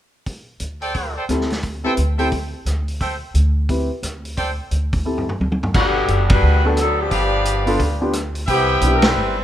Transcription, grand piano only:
0, 0, Header, 1, 2, 480
1, 0, Start_track
1, 0, Key_signature, 1, "major"
1, 0, Tempo, 342075
1, 372, Time_signature, 4, 2, 24, 8
1, 13238, End_track
2, 0, Start_track
2, 0, Title_t, "Grand piano"
2, 0, Program_c, 0, 0
2, 1804, Note_on_c, 0, 60, 50
2, 1821, Note_on_c, 0, 64, 41
2, 1826, Note_on_c, 0, 67, 41
2, 1834, Note_on_c, 0, 69, 52
2, 2080, Note_off_c, 0, 60, 0
2, 2088, Note_off_c, 0, 64, 0
2, 2091, Note_off_c, 0, 67, 0
2, 2095, Note_off_c, 0, 69, 0
2, 2579, Note_on_c, 0, 60, 46
2, 2591, Note_on_c, 0, 64, 39
2, 2592, Note_on_c, 0, 67, 44
2, 2601, Note_on_c, 0, 71, 50
2, 2750, Note_off_c, 0, 60, 0
2, 2756, Note_off_c, 0, 64, 0
2, 2756, Note_off_c, 0, 67, 0
2, 2761, Note_off_c, 0, 71, 0
2, 3065, Note_on_c, 0, 60, 47
2, 3070, Note_on_c, 0, 64, 43
2, 3074, Note_on_c, 0, 67, 44
2, 3082, Note_on_c, 0, 69, 55
2, 3233, Note_off_c, 0, 60, 0
2, 3236, Note_off_c, 0, 64, 0
2, 3238, Note_off_c, 0, 67, 0
2, 3242, Note_off_c, 0, 69, 0
2, 5176, Note_on_c, 0, 60, 40
2, 5185, Note_on_c, 0, 67, 37
2, 5186, Note_on_c, 0, 64, 39
2, 5200, Note_on_c, 0, 71, 46
2, 5449, Note_off_c, 0, 60, 0
2, 5453, Note_off_c, 0, 67, 0
2, 5454, Note_off_c, 0, 64, 0
2, 5461, Note_off_c, 0, 71, 0
2, 7088, Note_on_c, 0, 60, 43
2, 7093, Note_on_c, 0, 64, 42
2, 7100, Note_on_c, 0, 67, 39
2, 7104, Note_on_c, 0, 69, 53
2, 7366, Note_off_c, 0, 60, 0
2, 7368, Note_off_c, 0, 64, 0
2, 7372, Note_off_c, 0, 67, 0
2, 7373, Note_off_c, 0, 69, 0
2, 9331, Note_on_c, 0, 59, 62
2, 9332, Note_on_c, 0, 62, 53
2, 9341, Note_on_c, 0, 66, 55
2, 9354, Note_on_c, 0, 69, 72
2, 9488, Note_off_c, 0, 59, 0
2, 9489, Note_off_c, 0, 62, 0
2, 9493, Note_off_c, 0, 66, 0
2, 9500, Note_off_c, 0, 69, 0
2, 10750, Note_on_c, 0, 59, 62
2, 10763, Note_on_c, 0, 62, 54
2, 10766, Note_on_c, 0, 65, 63
2, 10777, Note_on_c, 0, 69, 70
2, 10916, Note_off_c, 0, 59, 0
2, 10923, Note_off_c, 0, 62, 0
2, 10924, Note_off_c, 0, 65, 0
2, 10930, Note_off_c, 0, 69, 0
2, 11239, Note_on_c, 0, 59, 54
2, 11246, Note_on_c, 0, 62, 52
2, 11252, Note_on_c, 0, 65, 49
2, 11253, Note_on_c, 0, 67, 62
2, 11400, Note_off_c, 0, 59, 0
2, 11404, Note_off_c, 0, 62, 0
2, 11407, Note_off_c, 0, 65, 0
2, 11407, Note_off_c, 0, 67, 0
2, 12373, Note_on_c, 0, 59, 51
2, 12379, Note_on_c, 0, 62, 48
2, 12387, Note_on_c, 0, 64, 47
2, 12392, Note_on_c, 0, 67, 54
2, 12644, Note_off_c, 0, 59, 0
2, 12646, Note_off_c, 0, 62, 0
2, 12651, Note_off_c, 0, 64, 0
2, 12653, Note_off_c, 0, 67, 0
2, 13238, End_track
0, 0, End_of_file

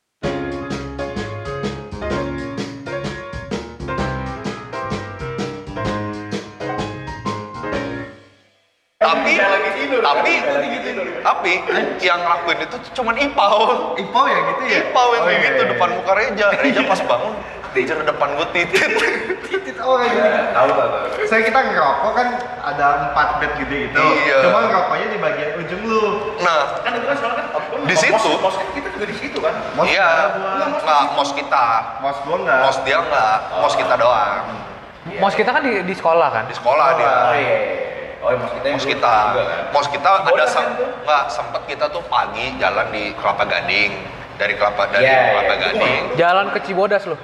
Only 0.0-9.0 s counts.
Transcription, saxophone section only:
0, 0, Header, 1, 2, 480
1, 0, Start_track
1, 0, Key_signature, -5, "minor"
1, 0, Tempo, 467654
1, 241, Time_signature, 4, 2, 24, 8
1, 9244, End_track
2, 0, Start_track
2, 0, Title_t, "Saxophone section"
2, 0, Program_c, 0, 65
2, 234, Note_on_c, 0, 49, 98
2, 234, Note_on_c, 0, 65, 118
2, 235, Note_on_c, 0, 56, 105
2, 601, Note_off_c, 0, 49, 0
2, 601, Note_off_c, 0, 65, 0
2, 602, Note_off_c, 0, 56, 0
2, 623, Note_on_c, 0, 61, 72
2, 625, Note_on_c, 0, 68, 79
2, 628, Note_on_c, 0, 53, 68
2, 699, Note_off_c, 0, 61, 0
2, 700, Note_off_c, 0, 68, 0
2, 702, Note_off_c, 0, 53, 0
2, 713, Note_on_c, 0, 68, 73
2, 715, Note_on_c, 0, 53, 74
2, 717, Note_on_c, 0, 61, 73
2, 952, Note_off_c, 0, 68, 0
2, 953, Note_off_c, 0, 53, 0
2, 954, Note_off_c, 0, 61, 0
2, 1001, Note_on_c, 0, 65, 84
2, 1007, Note_on_c, 0, 49, 77
2, 1008, Note_on_c, 0, 56, 75
2, 1459, Note_off_c, 0, 65, 0
2, 1462, Note_off_c, 0, 49, 0
2, 1462, Note_off_c, 0, 56, 0
2, 1487, Note_on_c, 0, 61, 74
2, 1490, Note_on_c, 0, 68, 85
2, 1493, Note_on_c, 0, 53, 79
2, 1942, Note_off_c, 0, 61, 0
2, 1944, Note_off_c, 0, 68, 0
2, 1945, Note_off_c, 0, 53, 0
2, 4083, Note_on_c, 0, 52, 109
2, 4083, Note_on_c, 0, 60, 112
2, 4084, Note_on_c, 0, 67, 120
2, 4447, Note_off_c, 0, 52, 0
2, 4447, Note_off_c, 0, 60, 0
2, 4447, Note_off_c, 0, 67, 0
2, 4474, Note_on_c, 0, 64, 73
2, 4475, Note_on_c, 0, 68, 80
2, 4546, Note_off_c, 0, 64, 0
2, 4547, Note_off_c, 0, 68, 0
2, 4559, Note_on_c, 0, 64, 72
2, 4559, Note_on_c, 0, 68, 87
2, 4796, Note_off_c, 0, 64, 0
2, 4796, Note_off_c, 0, 68, 0
2, 4865, Note_on_c, 0, 60, 80
2, 4865, Note_on_c, 0, 67, 83
2, 4867, Note_on_c, 0, 52, 76
2, 5313, Note_off_c, 0, 60, 0
2, 5313, Note_off_c, 0, 67, 0
2, 5314, Note_off_c, 0, 52, 0
2, 5337, Note_on_c, 0, 55, 80
2, 5337, Note_on_c, 0, 70, 84
2, 5340, Note_on_c, 0, 64, 79
2, 5789, Note_off_c, 0, 55, 0
2, 5789, Note_off_c, 0, 70, 0
2, 5790, Note_off_c, 0, 64, 0
2, 7922, Note_on_c, 0, 61, 87
2, 7923, Note_on_c, 0, 53, 94
2, 7925, Note_on_c, 0, 70, 97
2, 8128, Note_off_c, 0, 53, 0
2, 8128, Note_off_c, 0, 61, 0
2, 8130, Note_off_c, 0, 70, 0
2, 9244, End_track
0, 0, End_of_file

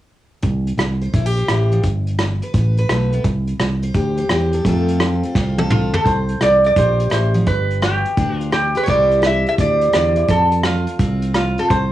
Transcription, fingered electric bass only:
0, 0, Header, 1, 2, 480
1, 0, Start_track
1, 0, Key_signature, 0, "major"
1, 0, Tempo, 352319
1, 580, Time_signature, 4, 2, 24, 8
1, 16230, End_track
2, 0, Start_track
2, 0, Title_t, "Fingered electric bass"
2, 0, Program_c, 0, 33
2, 589, Note_on_c, 0, 36, 80
2, 969, Note_off_c, 0, 36, 0
2, 1054, Note_on_c, 0, 36, 73
2, 1465, Note_off_c, 0, 36, 0
2, 1547, Note_on_c, 0, 34, 72
2, 1952, Note_off_c, 0, 34, 0
2, 2027, Note_on_c, 0, 33, 64
2, 2432, Note_off_c, 0, 33, 0
2, 2502, Note_on_c, 0, 31, 82
2, 3268, Note_off_c, 0, 31, 0
2, 3458, Note_on_c, 0, 33, 72
2, 3867, Note_off_c, 0, 33, 0
2, 3934, Note_on_c, 0, 35, 64
2, 4345, Note_off_c, 0, 35, 0
2, 4417, Note_on_c, 0, 36, 82
2, 4801, Note_off_c, 0, 36, 0
2, 4903, Note_on_c, 0, 36, 74
2, 5309, Note_off_c, 0, 36, 0
2, 5374, Note_on_c, 0, 38, 79
2, 5784, Note_off_c, 0, 38, 0
2, 5858, Note_on_c, 0, 40, 62
2, 6267, Note_off_c, 0, 40, 0
2, 6337, Note_on_c, 0, 41, 82
2, 7104, Note_off_c, 0, 41, 0
2, 7289, Note_on_c, 0, 36, 74
2, 8059, Note_off_c, 0, 36, 0
2, 8249, Note_on_c, 0, 36, 81
2, 8636, Note_off_c, 0, 36, 0
2, 8734, Note_on_c, 0, 36, 66
2, 9143, Note_off_c, 0, 36, 0
2, 9215, Note_on_c, 0, 34, 85
2, 9624, Note_off_c, 0, 34, 0
2, 9699, Note_on_c, 0, 33, 72
2, 10106, Note_off_c, 0, 33, 0
2, 10175, Note_on_c, 0, 31, 77
2, 10942, Note_off_c, 0, 31, 0
2, 11132, Note_on_c, 0, 38, 72
2, 11900, Note_off_c, 0, 38, 0
2, 12101, Note_on_c, 0, 36, 87
2, 12866, Note_off_c, 0, 36, 0
2, 13060, Note_on_c, 0, 38, 70
2, 13466, Note_off_c, 0, 38, 0
2, 13540, Note_on_c, 0, 40, 67
2, 13947, Note_off_c, 0, 40, 0
2, 14018, Note_on_c, 0, 41, 70
2, 14785, Note_off_c, 0, 41, 0
2, 14974, Note_on_c, 0, 36, 83
2, 15743, Note_off_c, 0, 36, 0
2, 15941, Note_on_c, 0, 36, 76
2, 16230, Note_off_c, 0, 36, 0
2, 16230, End_track
0, 0, End_of_file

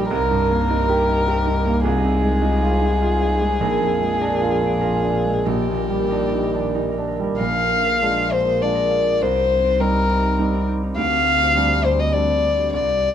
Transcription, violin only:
0, 0, Header, 1, 2, 480
1, 0, Start_track
1, 0, Key_signature, -3, "minor"
1, 0, Tempo, 584795
1, 85, Time_signature, 3, 2, 24, 8
1, 2966, Tempo, 604839
1, 3926, Tempo, 636267
1, 6326, Tempo, 592300
1, 10491, End_track
2, 0, Start_track
2, 0, Title_t, "Violin"
2, 0, Program_c, 0, 40
2, 87, Note_on_c, 0, 70, 74
2, 1487, Note_off_c, 0, 70, 0
2, 1518, Note_on_c, 0, 68, 75
2, 4407, Note_on_c, 0, 67, 58
2, 4418, Note_off_c, 0, 68, 0
2, 5709, Note_off_c, 0, 67, 0
2, 5868, Note_on_c, 0, 77, 77
2, 6585, Note_on_c, 0, 72, 68
2, 6597, Note_off_c, 0, 77, 0
2, 6824, Note_on_c, 0, 74, 64
2, 6836, Note_off_c, 0, 72, 0
2, 7309, Note_on_c, 0, 72, 72
2, 7321, Note_off_c, 0, 74, 0
2, 7782, Note_on_c, 0, 70, 75
2, 7794, Note_off_c, 0, 72, 0
2, 8489, Note_off_c, 0, 70, 0
2, 8732, Note_on_c, 0, 77, 92
2, 9439, Note_on_c, 0, 72, 73
2, 9451, Note_off_c, 0, 77, 0
2, 9556, Note_on_c, 0, 75, 70
2, 9568, Note_off_c, 0, 72, 0
2, 9665, Note_on_c, 0, 74, 75
2, 9677, Note_off_c, 0, 75, 0
2, 10153, Note_off_c, 0, 74, 0
2, 10158, Note_on_c, 0, 74, 67
2, 10491, Note_off_c, 0, 74, 0
2, 10491, End_track
0, 0, End_of_file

